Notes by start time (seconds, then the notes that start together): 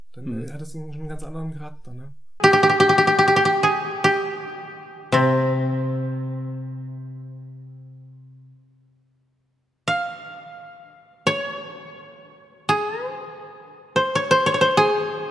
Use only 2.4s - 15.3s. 2.44 G4
2.53 G4
2.63 G4
2.70 G4
2.80 G4
2.89 G4
2.98 G4
3.07 G4
3.19 G4
3.28 G4
3.36 G4
3.45 G4
3.63 G#4
4.04 G4
5.12 C3 C4
9.88 F5
11.27 C#5
12.69 G#4
13.08 C5
13.96 C5
14.15 C#5
14.31 C5
14.46 C#5
14.54 C#5
14.61 C5
14.77 G#4